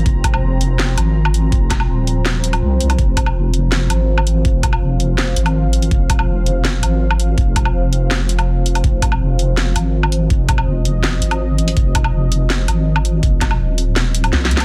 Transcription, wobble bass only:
X:1
M:4/4
L:1/8
Q:1/4=164
K:Fm
V:1 name="Wobble bass" clef=bass
F,,,2 F,,,3 A,,,3 | F,,,2 E,,,4 C,,2 | F,,,2 F,,,3 A,,,3 | F,,,2 F,,,3 A,,,3 |
F,,,2 F,,,3 A,,,3 | F,,,2 F,,,6 | F,,,2 F,,,3 A,,,3 | F,,,2 F,,,3 A,,,3 |
F,,,2 F,,,3 A,,,3 | F,,,2 E,,,4 C,,2 |]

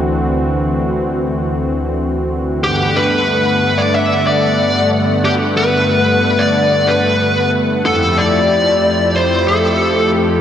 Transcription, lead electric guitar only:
X:1
M:4/4
L:1/16
Q:1/4=92
K:G
V:1 name="Lead electric guitar"
z16 | G2 B4- B d e2 d4 z2 | G2 B4- B d3 B4 z2 | A2 d6 c2 A4 z2 |]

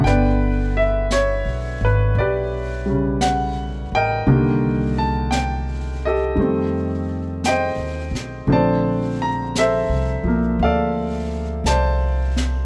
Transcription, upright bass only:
X:1
M:4/4
L:1/8
Q:"Swing" 1/4=57
K:Gdor
V:1 name="Upright bass" clef=bass
G,,,2- (3G,,, =B,,, ^G,,, B,,,3 A,,, | C,,4 F,,2- (3F,, _E,, =B,,, | B,,,2- (3B,,, C,, =B,,, D,,2 C,,2 |]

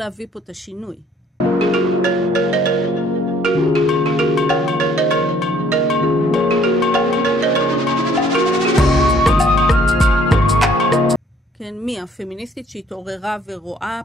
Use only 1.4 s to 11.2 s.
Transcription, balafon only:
X:1
M:4/4
L:1/16
Q:"Swing 16ths" 1/4=98
K:Db
V:1 name="Balafon"
z [FA] [GB] z [Bd] z [Bd] [ce] [Bd]2 z3 [GB] z [FA] | z [FA] [GB] z [Bd] z [Bd] [ce] [Bd]2 z2 [Be]2 z2 | z [FA] [GB] z [Bd] z [Bd] [ce] [Bd]2 z3 [GB] z [FA] | z16 |]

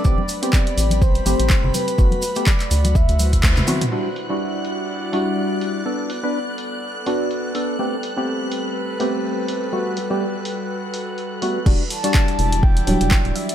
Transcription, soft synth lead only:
X:1
M:4/4
L:1/8
Q:"Swing 16ths" 1/4=124
K:Em
V:1 name="Soft synth lead"
d2 d2 c3 B- | B2 d2 e3 z | z8 | z8 |
z8 | z8 | z a3 g3 e |]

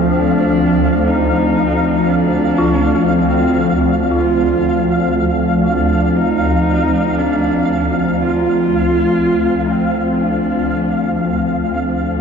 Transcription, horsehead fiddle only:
X:1
M:4/4
L:1/16
Q:1/4=59
K:Dm
V:1 name="Horsehead fiddle"
D4 _E4 D4 C3 z | F4 z2 D2 _E4 D3 z | F6 C2 D4 z4 |]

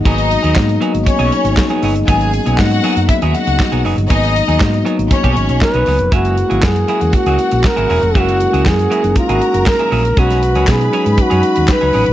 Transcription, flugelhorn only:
X:1
M:4/4
L:1/8
Q:1/4=119
K:F#mix
V:1 name="Flugelhorn"
z8 | z8 | z6 B2 | F2 G2 F2 A2 |
F2 G2 F2 A2 | F2 G2 F2 B2 |]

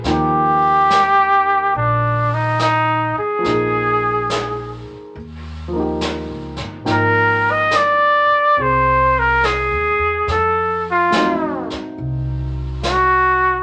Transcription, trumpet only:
X:1
M:4/4
L:1/8
Q:"Swing" 1/4=70
K:Eblyd
V:1 name="Trumpet"
G4 D E E _A- | _A3 z4 z | B e d2 c B _A2 | A F2 z3 _G2 |]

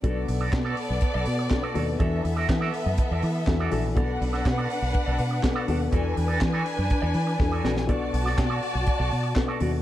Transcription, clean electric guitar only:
X:1
M:4/4
L:1/16
Q:1/4=122
K:Bdor
V:1 name="Clean electric guitar"
[FAd]2 z [FAd] z [FAd] z3 [FAd] z3 [FAd] [FAd] z | [FAd]2 z [FAd] z [FAd] z3 [FAd] z3 [FAd] [FAd] z | [FAd]2 z [FAd] z [FAd] z3 [FAd] z3 [FAd] [FAd] z | [FAd]2 z [FAd] z [FAd] z3 [FAd] z3 [FAd] [FAd] z |
[FAd]2 z [FAd] z [FAd] z3 [FAd] z3 [FAd] [FAd] z |]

